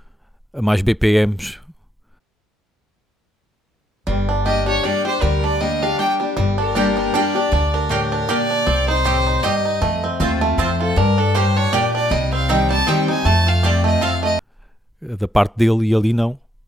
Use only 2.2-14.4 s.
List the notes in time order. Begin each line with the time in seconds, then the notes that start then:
4.07 G1 G2 G3
4.29 D4
4.46 G3 A#3 D4 G4 D#5
4.66 D4 G4 C#5
4.84 G3 A#3 D4 G4 D5
5.05 D4 G4 C5
5.22 D2 D3 G3 A#4
5.44 D4 D5
5.60 G3 A#3 D4 G4 D#5
5.82 D4 G4 F5
5.99 G3 A#3 D4 G4 G5
6.20 G3 D4 G4
6.37 G1 G2 G3
6.58 D4 A#4
6.75 G3 A#3 D4 G4 D5 G5
6.97 G3
7.14 G3 A#3 D4 G4 D5 G5
7.35 D4 G4
7.52 D2 D3 D4
7.74 D4 A#4
7.89 A2 A#3 G4 D5 G5
8.12 D4
8.29 A#2 A#3 G4 D5 G5
8.50 D4
8.67 C2 C3 C4
8.88 D#4 C5
9.04 A2 C4 G4 D#5 G5
9.27 D#4
9.43 G2 C4 G4 D#5 G5
9.65 D#4
9.81 F2 A3
10.04 C4
10.20 D#2 F3 A3 C4 F4 C5 A5
10.41 A3 C4 F4
10.58 F2 C4 F4 C5 A5
10.80 F4 A4
10.96 G2 D4 A#4
11.18 D4 A4
11.35 A2 A#3 G4 C5 D5 G5
11.57 D4 C#5
11.73 A#2 A#3 G4 D5 G5
11.94 D4 D5
12.11 C2 C3 G3 D#5
12.33 C4 F5
12.49 D#3 G3 C4 D#4 G4 D#5 G5
12.70 G3 C4 G4 A5
12.87 D#3 G3 C4 G4 D#5 G5
13.08 C4 D#4 G4 G#5
13.25 F2 A3 A5
13.47 F4 F5
13.63 F3 A3 C4 F4 G4 C5 D5 A5
13.84 A3 D#5
14.01 F2 C4 F4 C5 F5 A5
14.23 A3 D#5